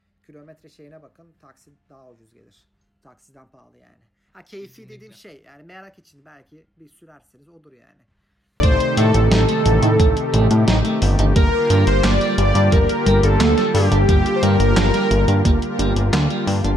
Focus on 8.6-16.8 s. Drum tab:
HH |xxxxxxxxxxxxxxox|x-xxxxxxxxxxxxox|xxxxxxxxxxxxxxox|
CP |----------------|----x-------x---|----x-------x---|
SD |----o-------o---|----o-------oo--|----o-------o---|
BD |o-------o-------|o-------o-------|o-------o-------|